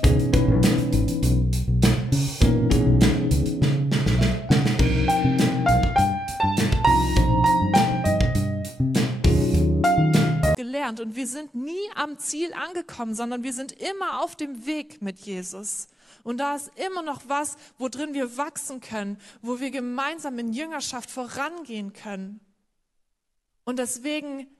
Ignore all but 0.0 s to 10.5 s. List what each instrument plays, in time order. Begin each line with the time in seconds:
0.03 fingered electric bass C#2, tine electric piano E3 B3 C#4 D#4 G#4, kick, closed hi-hat
0.19 closed hi-hat
0.33 tine electric piano E3 B3 C#4 D#4 B4, muted fingered electric bass stroke, kick, closed hi-hat
0.48 fingered electric bass B1
0.63 snare, closed hi-hat
0.78 muted fingered electric bass stroke, closed hi-hat
0.93 fingered electric bass G#1, closed hi-hat
1.08 muted fingered electric bass stroke, closed hi-hat
1.23 fingered electric bass B1, closed hi-hat
1.53 closed hi-hat
1.68 fingered electric bass B1
1.82 snare, closed hi-hat
1.98 muted fingered electric bass stroke
2.12 fingered electric bass C#3, open hi-hat
2.27 muted fingered electric bass stroke
2.41 fingered electric bass A#2, tine electric piano E3 B3 C#4 D#4 A#4, kick, closed hi-hat
2.70 tine electric piano E3 B3 C#4 D#4 G#4, kick, closed hi-hat
2.87 fingered electric bass B1
3.01 snare, closed hi-hat
3.17 muted fingered electric bass stroke
3.31 fingered electric bass C#2, closed hi-hat
3.46 muted fingered electric bass stroke, closed hi-hat
3.61 fingered electric bass C#3, snare
3.92 snare
4.06 fingered electric bass B1, snare
4.19 tine electric piano E5, snare
4.49 fingered electric bass C#3, tine electric piano F#5, snare
4.64 muted fingered electric bass stroke, snare
4.79 fingered electric bass C2, tine electric piano F3 C4 D4 D#4 A#4, kick, crash
5.08 grand piano G5, closed hi-hat
5.24 fingered electric bass C3
5.39 snare, closed hi-hat
5.66 fingered electric bass C2, grand piano F5, closed hi-hat
5.83 muted fingered electric bass stroke, kick
5.96 fingered electric bass G2, grand piano G5, closed hi-hat
6.28 muted fingered electric bass stroke, closed hi-hat
6.40 fingered electric bass G2, grand piano A5
6.57 snare, closed hi-hat
6.72 kick
6.85 fingered electric bass C2, tine electric piano F3 C4 D4 D#4 F4, grand piano A#5, open hi-hat
7.16 fingered electric bass A#1, tine electric piano F3 C4 D4 D#4 C5, kick, closed hi-hat
7.44 grand piano A#5, closed hi-hat
7.61 fingered electric bass G2
7.74 grand piano G5, snare, closed hi-hat
7.91 muted fingered electric bass stroke
8.04 fingered electric bass G2, grand piano D#5, closed hi-hat
8.21 kick
8.35 fingered electric bass G2, closed hi-hat
8.65 closed hi-hat
8.80 fingered electric bass C3
8.95 snare, closed hi-hat
9.24 fingered electric bass D#2, tine electric piano F#3 C#4 D#4 F4 G#4, kick, open hi-hat
9.53 fingered electric bass D#2, closed hi-hat
9.84 grand piano F5, closed hi-hat
9.98 fingered electric bass D#3
10.14 snare, closed hi-hat
10.43 fingered electric bass D#2, grand piano D#5, closed hi-hat